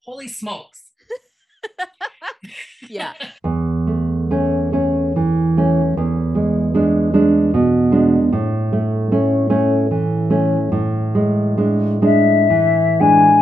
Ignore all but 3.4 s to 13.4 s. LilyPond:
<<
  \new Staff \with { instrumentName = "Flute" } { \time 6/8 \key a \major \tempo 4. = 49 r2. | r2. | r2. | r4. e''4 gis''8 | }
  \new Staff \with { instrumentName = "Nylon-string guitar" } { \time 6/8 \key a \major e,8 a8 <a cis'>8 <a cis'>8 e8 <a cis'>8 | e,8 gis8 <gis d'>8 <gis d'>8 b,8 <gis d'>8 | a,8 a8 <a cis'>8 <a cis'>8 e8 <a cis'>8 | a,8 gis8 <gis d'>8 <gis d'>8 e8 <gis d'>8 | }
>>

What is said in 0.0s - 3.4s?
Holy smokes. yeah.